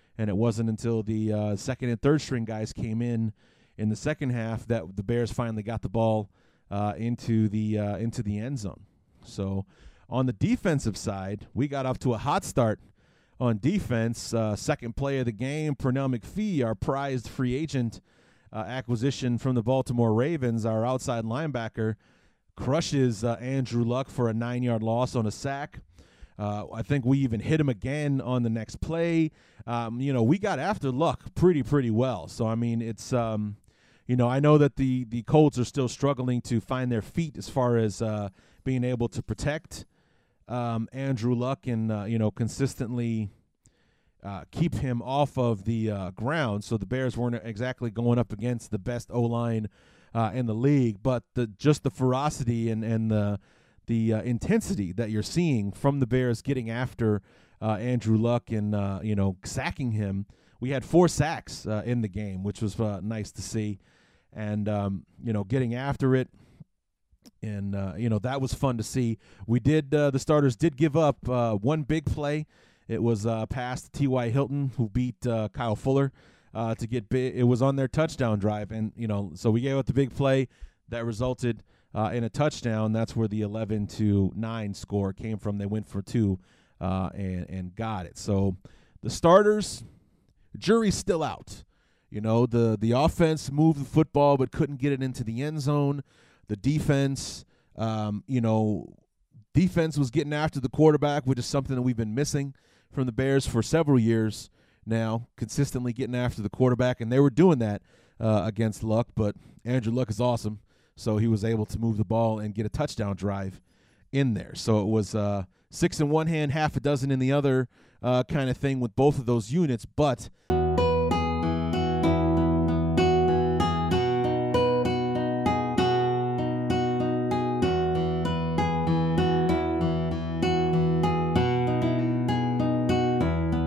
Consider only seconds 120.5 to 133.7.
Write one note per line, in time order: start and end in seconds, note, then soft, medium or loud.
120.50 122.04 E2 medium
120.50 122.36 B3 soft
120.50 120.77 F#4 medium
120.78 121.10 B4 medium
121.11 121.73 G#4 medium
121.43 123.27 E3 medium
121.73 122.67 F#4 medium
122.03 123.91 E2 medium
122.03 123.59 E4 medium
122.37 122.68 B3 soft
122.68 124.24 B3 soft
122.97 123.59 F#4 medium
123.28 123.90 E3 medium
123.60 123.91 G#4 medium
123.91 125.76 B2 medium
123.91 124.53 F#4 medium
124.24 125.14 D#4 soft
124.54 124.84 B4 medium
124.85 125.76 F#4 medium
125.15 125.72 D#4 medium
125.46 126.38 G#4 medium
125.78 127.63 B2 medium
125.78 126.69 F#4 medium
126.38 126.99 D#4 soft
126.70 127.61 F#4 medium
127.00 127.59 D#4 medium
127.31 127.62 G#4 medium
127.62 129.48 E2 medium
127.62 128.25 F#4 medium
127.95 128.86 E3 soft
128.25 129.17 B4 medium
128.58 129.49 G#4 medium
128.87 129.80 E3 medium
129.18 130.11 F#4 medium
129.49 131.35 E2 medium
129.49 131.03 E4 medium
129.81 130.10 E3 soft
130.11 130.72 E3 soft
130.42 131.34 F#4 medium
130.73 131.35 E3 medium
131.03 131.35 G#4 medium
131.35 133.20 B2 medium
131.35 131.97 F#4 medium
131.67 132.58 D#4 soft
131.82 131.97 E4 medium
131.99 132.88 F#4 medium
132.28 133.20 G#4 medium
132.59 133.17 D#4 medium
132.89 133.20 F#4 medium
133.21 133.66 E2 medium
133.21 133.66 E4 medium
133.52 133.66 B3 soft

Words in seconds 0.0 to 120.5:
And it wasn't until the uh, second and third string guys came in in the second half that the Bears finally got the ball uh, into the uh, into the end zone. So on the defensive side, we got off to a hot start on defense. Uh, second play of the game, Pernell McPhee, our prized free agent uh, acquisition from the Baltimore Ravens, our outside linebacker, crushes uh, Andrew Luck for a nine yard loss on a sack. Uh, I think we even hit him again on the next play. Um, you know, we got after Luck pretty, pretty well. So, I mean, it's. Um, you know, I know that the the Colts are still struggling to find their feet as far as uh, being able to protect um, Andrew Luck and uh, you know consistently uh, keep him off of the uh, ground. So the Bears weren't exactly going up against the best O line uh, in the league, but the just the ferocity and and the the uh, intensity that you're seeing from the Bears getting after uh, Andrew Luck and you know sacking him. We had four sacks in the game, which was nice to see and um, you know getting after it. And uh, you know that was fun to see. We did uh, the starters did give up uh, one big play. It was uh, past ty hilton who beat uh, kyle fuller uh, to get big it was on their touchdown drive. And you know so we gave up the big play that resulted in a touchdown. That's where the 11 to 9 score came from. They went for two and, and got it. So the starters jury's still out you know, the the offense moved the football but couldn't get it into the end zone. The defense, um, you know, defense was getting after the quarterback, which is something that we've been missing from the Bears for several years now, consistently getting after the quarterback, and they were doing that uh, against Luck. But Andrew Luck is awesome, so he was able to move the ball and get a touchdown drive in there. So it was uh, six in one hand, half a dozen in the other, uh, kind of thing with both of those units, but